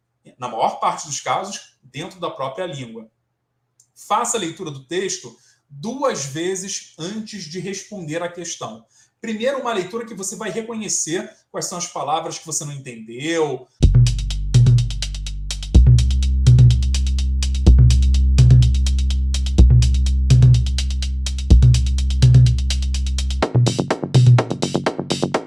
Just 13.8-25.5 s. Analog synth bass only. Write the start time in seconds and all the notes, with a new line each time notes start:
13.83 G1
15.75 C2
17.67 C2
19.58 C2
21.50 C2
23.55 G1
23.66 G1
23.78 G1
24.02 G1
24.14 G1
24.26 A1
24.50 G1
24.62 G1
24.74 G1
24.98 G1
25.10 G1
25.22 G1